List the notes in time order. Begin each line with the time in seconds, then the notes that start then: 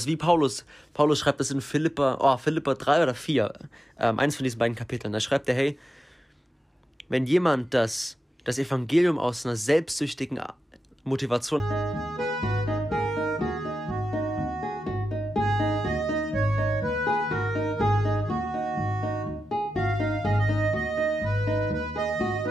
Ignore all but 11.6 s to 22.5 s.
Already playing: G#1 G#4
11.70 D#4
11.93 D#2 G#4
12.18 G#4 B4
12.42 G#1 F#4
12.67 D#4 G#4
12.90 G#1 G#4 A#4
13.16 D#4
13.39 D#2 F#4 G#4
13.65 D#4
13.88 G#1 F#4
14.13 D#4
14.38 D#2
14.63 G#4
14.86 G#1 F#4
15.11 D#4
15.36 G#1 G#4
15.60 D#4
15.84 D#2 F#4 D#5
16.09 D#4
16.33 G#1 C#5
16.58 D#4
16.82 D#2 B4
17.07 G#4
17.31 G#1 F#4 A#4
17.55 D#4
17.79 G#1 G#4
18.05 D#4
18.22 G#4
18.28 D#2 F#4
18.54 D#4
18.77 G#1
19.03 D#4
19.26 D#2
19.51 G#4
19.75 G#1 F#4 F5
20.00 D#4
20.24 G#1 G#4 D#5
20.31 F5
20.39 D#5
20.49 D#4
20.73 D#2 F#4 D#5
20.97 D#4
21.21 G#1 B4
21.47 D#4
21.70 D#2 B4
21.96 G#4 D#5
22.20 G#1 F#4
22.45 D#4 B4